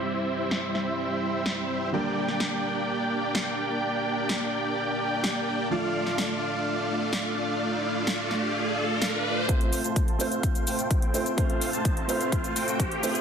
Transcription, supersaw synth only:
\new Staff \with { instrumentName = "Supersaw synth" } { \time 4/4 \key f \major \tempo 4 = 127 <g c' e' c'' e''>1 | <bes d' g' d'' g''>1~ | <bes d' g' d'' g''>1 | <a d' f' d'' f''>1~ |
<a d' f' d'' f''>1 | <a c' f' c'' f''>8. <a c' f' c'' a''>8. <a c' f' c'' f''>4 <a c' f' c'' g''>8. <a c' f' c'' g''>8 r16 | <a c' f' c'' f''>8. <a c' f' c'' a''>8. <a c' f' c'' f''>4 <a c' f' c'' g''>8. <a c' f' c'' g''>8 r16 | }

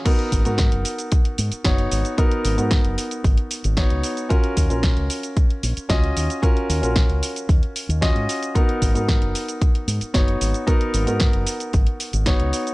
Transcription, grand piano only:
\new Staff \with { instrumentName = "Grand piano" } { \time 4/4 \key gis \dorian \tempo 4 = 113 <b dis' fis' ais'>8. <b dis' fis' ais'>2~ <b dis' fis' ais'>16 <b dis' fis' cis''>4 | <b dis' fis' ais'>8. <b dis' fis' ais'>2~ <b dis' fis' ais'>16 <b dis' fis' cis''>4 | <cis' eis' fis' ais'>8. <cis' eis' fis' ais'>2~ <cis' eis' fis' ais'>16 <cis' eis' fis' dis''>4 | <cis' eis' fis' ais'>8. <cis' eis' fis' ais'>2~ <cis' eis' fis' ais'>16 <cis' eis' fis' dis''>4 |
<b dis' fis' ais'>8. <b dis' fis' ais'>2~ <b dis' fis' ais'>16 <b dis' fis' cis''>4 | <b dis' fis' ais'>8. <b dis' fis' ais'>2~ <b dis' fis' ais'>16 <b dis' fis' cis''>4 | }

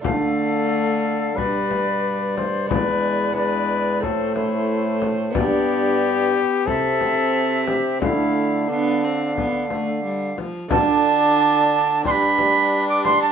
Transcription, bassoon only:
\new Staff \with { instrumentName = "Bassoon" } { \clef bass \time 4/4 \key d \dorian \tempo 4 = 90 d2 g,2 | e,2 a,2 | g,4. r8 c2 | d2.~ d8 r8 |
d2 g2 | }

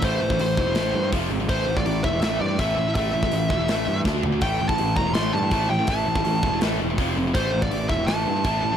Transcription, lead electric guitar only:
\new Staff \with { instrumentName = "Lead electric guitar" } { \time 4/4 \key a \minor \tempo 4 = 164 c''2. r4 | c''8. d''8. e''8 e''8 d''8 e''4 | e''2. r4 | g''8. a''8. bes''8 c'''8 a''4 g''8 |
a''2 r2 | c''8. d''8. e''8 a''2 | }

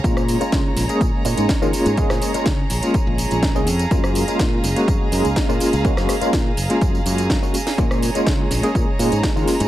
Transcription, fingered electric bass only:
\new Staff \with { instrumentName = "Fingered electric bass" } { \clef bass \time 4/4 \key ais \phrygian \tempo 4 = 124 ais,8. r16 cis16 r16 ais,,16 r16 ais,16 r16 ais,16 gis,16 r16 dis16 r16 gis,16 | r16 ais,16 r8 cis16 r16 ais,,16 r8 ais,,16 r16 ais,,8. eis,16 r16 | fis,8. r16 ais,16 r16 fis,,16 r16 fis,16 r16 fis,16 cis,16 r16 ais,16 r16 cis,16 | r16 fis,16 r8 ais,16 r16 fis,,16 r16 fis,16 r16 fis,8. r8. |
ais,8. r16 cis16 r16 ais,,16 r16 ais,16 r16 ais,16 gis,16 r16 dis16 r16 gis,16 | }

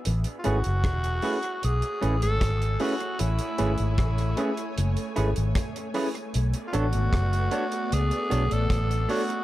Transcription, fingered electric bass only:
\new Staff \with { instrumentName = "Fingered electric bass" } { \clef bass \time 4/4 \key a \major \tempo 4 = 76 a,,16 r16 gis,,16 fis,,16 e,,8 r8 b,,16 r16 a,,16 gis,,16 gis,,8 r8 | a,,16 r16 gis,,16 gis,,16 a,,8 r8 fis,,16 r16 gis,,16 gis,,16 r4 | b,,16 r16 a,,16 gis,,16 fis,,8 r8 cis,16 r16 b,,16 a,,16 a,,8 r8 | }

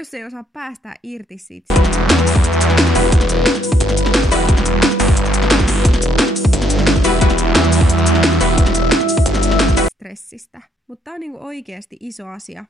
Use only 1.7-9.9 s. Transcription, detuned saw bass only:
\new Staff \with { instrumentName = "Detuned saw bass" } { \clef bass \time 4/4 \key e \minor \tempo 4 = 176 e,,4 e,2~ e,8 e,,8 | e,,4 r4 g,,4. e,,8 | e,,4 r8 g,,2~ g,,8 | e,,4 r4 g,,4. e,,8 |
e,,4 e,2~ e,8 e,,8 | e,,4 r4 g,,4. e,,8 | }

